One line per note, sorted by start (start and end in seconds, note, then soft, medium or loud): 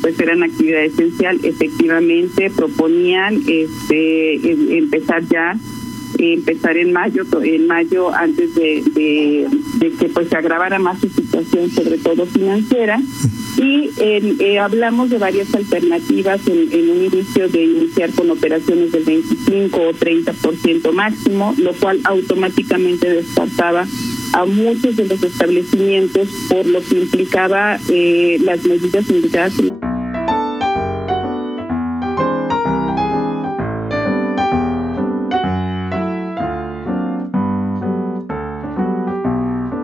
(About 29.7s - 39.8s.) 29.82 30.23 B1 medium
30.14 30.28 E4 medium
30.14 30.28 E5 medium
30.28 30.62 A3 medium
30.28 30.62 B3 soft
30.28 30.63 D4 medium
30.28 30.60 A4 medium
30.28 30.61 A5 loud
30.61 31.05 G4 medium
30.61 31.09 G5 loud
30.75 31.16 F#1 medium
31.08 31.52 F#4 medium
31.08 31.56 F#5 medium
31.23 31.56 A3 medium
31.23 31.56 B3 soft
31.23 31.56 D4 medium
31.58 31.71 E4 medium
31.58 31.70 E5 medium
31.69 32.10 E2 medium
32.02 32.16 G4 medium
32.02 32.16 G5 medium
32.17 32.50 E3 medium
32.17 32.50 G#3 medium
32.17 32.51 C4 medium
32.17 32.51 D4 medium
32.17 32.48 C5 medium
32.17 32.47 C6 loud
32.50 32.85 A#4 medium
32.50 32.88 A#5 loud
32.65 33.05 C2 medium
32.65 33.05 E3 medium
32.88 32.96 G5 medium
32.97 33.41 G#4 medium
32.97 33.40 G#5 loud
33.11 33.44 E3 medium
33.11 33.44 G#3 soft
33.11 33.45 C4 medium
33.11 33.45 D4 medium
33.44 33.58 G4 medium
33.44 33.57 G5 medium
33.59 33.99 A1 medium
33.59 33.99 A2 medium
33.91 34.04 D4 medium
33.91 34.39 D5 loud
34.05 34.38 G3 medium
34.05 34.39 A3 medium
34.05 34.39 B3 medium
34.05 34.39 C4 medium
34.05 34.39 D4 medium
34.38 34.97 G4 medium
34.38 34.95 G5 loud
34.51 34.92 E1 medium
34.51 34.92 E2 medium
34.96 35.31 G3 medium
34.96 35.31 A3 medium
34.96 35.31 B3 soft
34.96 35.31 C4 soft
34.96 35.31 D4 medium
35.31 35.90 F#4 medium
35.31 35.95 F#5 loud
35.44 35.85 F#2 medium
35.92 36.26 F#3 medium
35.92 36.27 A3 soft
35.92 35.95 E4 medium
35.92 36.36 E5 medium
35.97 36.39 E4 medium
36.37 36.81 D2 medium
36.37 37.13 F5 medium
36.43 37.16 F4 medium
36.85 37.20 F#3 medium
36.85 37.20 A#3 soft
36.85 37.20 C4 medium
36.85 37.20 D4 medium
37.34 37.75 G2 medium
37.34 37.75 B3 medium
37.81 38.14 F#3 medium
37.81 38.15 G3 soft
37.81 38.15 A3 soft
37.81 38.15 B3 medium
38.29 38.70 D2 medium
38.29 38.60 A4 medium
38.63 38.76 D4 medium
38.76 39.09 F#3 medium
38.76 39.09 G3 soft
38.76 39.10 A3 soft
38.76 39.09 B3 medium
38.76 39.08 F#4 medium
39.07 39.83 G4 medium
39.24 39.64 B1 medium
39.24 39.65 B2 medium
39.71 39.83 A3 medium
39.71 39.83 B3 soft
39.71 39.83 D4 medium